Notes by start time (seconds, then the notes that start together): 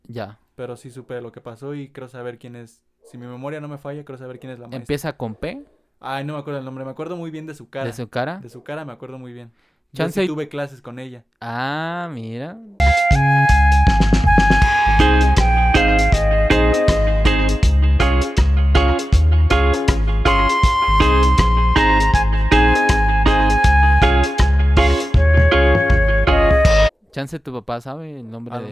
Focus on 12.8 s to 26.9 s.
Already playing: C#2
12.80 F5
12.97 closed hi-hat
13.11 C#3, kick, closed hi-hat
13.15 G#5
13.49 C#2, kick, closed hi-hat
13.72 closed hi-hat
13.87 G#1, kick, snare
14.00 snare
14.13 snare
14.24 G1 G#5, mid tom
14.38 snare
14.50 snare
14.62 kick, crash
14.86 G#1
14.99 C2 C4 D#4 G#4 C5, kick, closed hi-hat
15.21 closed hi-hat
15.37 A#1 G5, kick, cross-stick, closed hi-hat
15.74 G#1 C4 D#4 G#4 C5 F5, kick, closed hi-hat
15.99 closed hi-hat
16.12 G#1 D#5, kick, closed hi-hat
16.49 A#1 C4 D#4 G#4 C5 D#5, kick, closed hi-hat
16.72 C4 D#4 G#4, closed hi-hat
16.88 G#1, kick, cross-stick, closed hi-hat
17.24 C4 D#4 G#4 C5, kick, closed hi-hat
17.49 closed hi-hat
17.63 C#2, kick, closed hi-hat
17.99 C2 C#4 F4 G#4 C#5, kick, closed hi-hat
18.21 closed hi-hat
18.37 C#2, kick, cross-stick, closed hi-hat
18.74 C#4 F4 G#4 C#5, kick, closed hi-hat
18.99 closed hi-hat
19.13 D#2, kick, closed hi-hat
19.50 C#2 C#4 F4 G#4 C#5, kick, closed hi-hat
19.73 C#4 F4 G#4, closed hi-hat
19.88 G#1, kick, cross-stick, closed hi-hat
20.25 G1 C#4 F4 G#4 C#5 C6, kick, closed hi-hat
20.49 closed hi-hat
20.63 kick, closed hi-hat
20.87 G#1
21.00 C2 C4 D#4 G#4 C5, kick, closed hi-hat
21.23 closed hi-hat
21.38 A#1, kick, cross-stick, closed hi-hat
21.76 G#1 C4 D#4 G#4 C5 A#5, kick, closed hi-hat
22.00 closed hi-hat
22.14 G#1 G#5, kick, closed hi-hat
22.51 A#1 C4 D#4 G#4 C5 G#5, kick, closed hi-hat
22.74 C4 D#4 G#4, closed hi-hat
22.89 G#1, kick, cross-stick, closed hi-hat
23.26 C4 D#4 G#4 C5 G#5, kick, closed hi-hat
23.50 closed hi-hat
23.64 C#2, kick, closed hi-hat
24.02 C2 C#4 F4 G#4 C#5, kick, closed hi-hat
24.24 closed hi-hat
24.38 C#2, kick, cross-stick, closed hi-hat
24.77 C#4 F4 G#4 C#5 F5, kick, open hi-hat
25.00 closed hi-hat
25.14 D#2 C#5, kick, high tom
25.37 high tom
25.52 C#2 C#4 F4 G#4 C#5
25.74 C#4 F4 G#4, mid tom
25.90 G#1, kick, mid tom
26.27 G1 C#4 F4 G#4 C#5 D#5, floor tom
26.51 floor tom
26.65 G#1, kick, crash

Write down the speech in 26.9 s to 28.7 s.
Chance tu papá sabe el nombre A de...